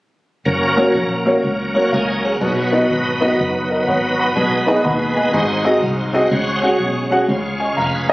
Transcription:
0.45 fingered electric bass F#1, tonewheel organ F#3 A#3 C#4 A#4
0.77 upright piano A#3 C#4 F#4 C#5
0.95 fingered electric bass A#1
1.26 upright piano A#3 C#4 F#4 C#5
1.44 fingered electric bass C#2
1.74 upright piano A#3 C#4 F#4 C#5, tonewheel organ C#5 F#5
1.92 fingered electric bass C#2, upright piano A#4 F5, tonewheel organ D#5 G#5
2.24 upright piano G#4 C#5, tonewheel organ C#5 F#5
2.41 fingered electric bass B1, upright piano B2, tonewheel organ F#3 B3 D#4 A#4
2.47 tonewheel organ B4
2.72 upright piano B3 D#4 F#4 D#5
2.90 fingered electric bass G#1
3.21 upright piano B3 D#4 F#4 D#5
3.39 fingered electric bass F#1
3.70 upright piano A#4 D#5
3.87 fingered electric bass G#1, upright piano C#5 F#5
4.19 upright piano F#5 B5
4.36 fingered electric bass B1, upright piano B2, tonewheel organ G#3 B3 D#4 B4
4.66 upright piano B3 D#4 G#4 D#5
4.85 fingered electric bass D#2, upright piano F#5 B5
5.16 upright piano D#5 G#5
5.33 fingered electric bass G#1, upright piano G#2, tonewheel organ G#3 D#4 F#4 C5
5.64 upright piano C4 F#4 G#4 D#5, tonewheel organ A#4 D#5
5.82 fingered electric bass C2, tonewheel organ C5 F5
6.13 upright piano C4 F#4 G#4 D#5, tonewheel organ C5 F#5
6.31 fingered electric bass C#2, upright piano C#3, tonewheel organ G#3 C#4 F#4 C#5
6.62 upright piano C#4 F#4 G#4 F#5
6.80 fingered electric bass B1
7.10 upright piano C#4 F#4 G#4 F#5
7.28 fingered electric bass C#2, upright piano C#3, tonewheel organ G#3 C#4 F4 C5
7.35 tonewheel organ C#5
7.60 upright piano D#5 G#5
7.77 fingered electric bass F1, tonewheel organ B4 F5, upright piano F5 A#5
8.08 tonewheel organ C#5, upright piano G#5

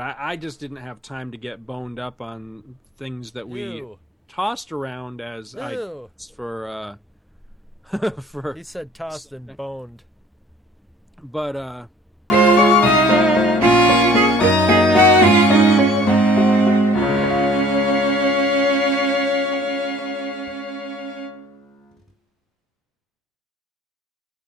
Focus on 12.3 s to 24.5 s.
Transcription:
Already playing: grand piano C#2, viola F4, violin F5
12.30 grand piano G#3 F4 G#4, cello C5, violin C6
12.57 grand piano G#3 F4 G#4, cello C#5, violin C#6
12.83 grand piano C2, viola D#4, cello D#5, violin D#6
13.09 grand piano A3 F4 C5
13.36 grand piano A3 F4 C5
13.61 grand piano A#1, viola C#4, cello F4, violin F5 C#6
13.88 grand piano A#3 F4 C#5
14.14 grand piano A#3 F4 C#5, cello G#4, violin G#5
14.40 grand piano F#2, viola D#4, cello A#4, violin A#5 D#6
14.68 grand piano A#3 F#4 D#5, cello G#4, violin G#5
14.95 grand piano A#3 F#4 D#5, cello F#4, violin F#5
15.21 grand piano G#2, viola C#4, cello F4, violin F5 C#6
15.50 grand piano G#3 F4 C#5, cello D#4, violin D#5
15.78 grand piano G#3 F4 C#5, cello C#4, violin C#5
16.07 grand piano G#2, cello C4, viola D#4, violin C5 F#5
16.36 grand piano G#3 F#4 D#5
16.66 grand piano G#3 F#4 D#5
16.94 grand piano C#2, cello C#4, violin C#5 F5, viola C#5
17.02 grand piano C#3
17.09 grand piano G#3
17.16 grand piano F4
17.23 grand piano C#5
17.30 grand piano F5

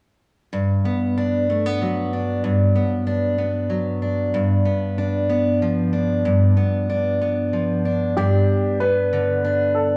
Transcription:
0.53 steel-string acoustic guitar G2
0.85 steel-string acoustic guitar B3
1.17 steel-string acoustic guitar D4
1.50 steel-string acoustic guitar A3
1.66 steel-string acoustic guitar B3
1.82 steel-string acoustic guitar F#3
2.13 steel-string acoustic guitar D4
2.44 steel-string acoustic guitar G2
2.76 steel-string acoustic guitar B3
3.07 steel-string acoustic guitar D4
3.38 steel-string acoustic guitar B3
3.70 steel-string acoustic guitar F#3
4.02 steel-string acoustic guitar D4
4.34 steel-string acoustic guitar G2
4.65 steel-string acoustic guitar B3
4.98 steel-string acoustic guitar D4
5.29 steel-string acoustic guitar B3
5.62 steel-string acoustic guitar F3
5.93 steel-string acoustic guitar D4
6.25 steel-string acoustic guitar G2
6.57 steel-string acoustic guitar B3
6.89 steel-string acoustic guitar D4
7.21 steel-string acoustic guitar B3
7.53 steel-string acoustic guitar F3
7.85 steel-string acoustic guitar D4
8.17 steel-string acoustic guitar G2 D4, grand piano G4
8.80 steel-string acoustic guitar B3, grand piano B4
9.13 steel-string acoustic guitar D3
9.44 steel-string acoustic guitar D4
9.75 grand piano A4

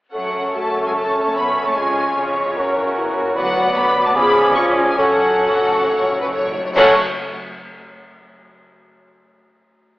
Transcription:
0.12 double bass section F#2, harp F#2, cello section F#3, bassoon A3, viola section C#4 A4, clarinet C#4, violin section A4 C#5 F#5, french horn section A4, cor anglais C#5, flute section C#6
0.36 harp C#3
0.55 cello section A3, french horn section F#4, harp A4, violin section A5
0.77 harp C#4
0.86 cello section G#3, violin section G#5
0.95 harp F#2, cello section A3, french horn section C#4, violin section A5
1.17 harp C#3
1.25 cello section A3, violin section A5
1.36 cello section B3, violin section B5
1.57 harp C#4
1.66 cello section A3, violin section A5
1.77 harp F2, double bass section F2, bassoon G#3, cello section G#3, viola section F4, violin section G#4 G#5
1.98 harp F3
2.18 cello section C#3, harp G#4, violin section C#5
2.38 harp C#4
2.57 double bass section E2, harp E2, bassoon F#3, viola section F#4, violin section A#4, cor anglais A#4
2.76 harp E3
2.96 french horn section E4, harp F#4
3.17 harp A#3
3.35 double bass section D2, harp D3, cello section F#3, clarinet B3, viola section B3, french horn section F#4, cor anglais B4, violin section B4 D5 F#5, flute section D6
3.56 harp D4
3.76 cello section B3, harp F#4, violin section B5
3.96 harp B3
4.05 cello section A3, violin section A5
4.15 double bass section C#2, harp C#3, bassoon F3, cello section B3, viola section C#4 F4, clarinet C#4, violin section G#4 B5, cor anglais G#4, french horn section G#4
4.36 harp C#4
4.55 cello section C#4, french horn section F4, harp F4, violin section C#6
4.77 harp G#3
4.88 cello section G#3, violin section G#5
4.97 timpani F#2, double bass section F#2, harp F#2, bassoon F#3, cello section F#3, viola section F#4, violin section A4 C#5 F#5, french horn section A4, cor anglais A4, flute section C#6
5.06 timpani F#2
5.15 timpani F#2
5.21 timpani F#2, harp C#3
5.40 timpani F#2, harp F#4, violin section A4
5.48 timpani F#2
5.56 timpani F#2
5.64 timpani F#2, harp A3
5.72 timpani F#2
5.80 timpani F#2
5.85 timpani F#2, harp F#2, violin section C#5
5.95 timpani F#2
6.05 timpani F#2
6.10 timpani F#2, harp C#3
6.20 timpani F#2, violin section B4
6.29 timpani F#2, harp F#4, violin section C#5
6.37 timpani F#2
6.46 timpani F#2
6.55 timpani F#2, harp A3
6.63 timpani F#2, violin section C#5
6.71 harp F#2 F#3, violin section A4
6.75 double bass section F#2, timpani F#2, bassoon F#3, cello section F#3, french horn section A3 C#4, harp A3 F#4 C#5, viola section C#4 F#4, clarinet C#4, cor anglais A4, violin section C#5 F#5, flute section C#6, concert bass drum, crash
6.82 harp F#5

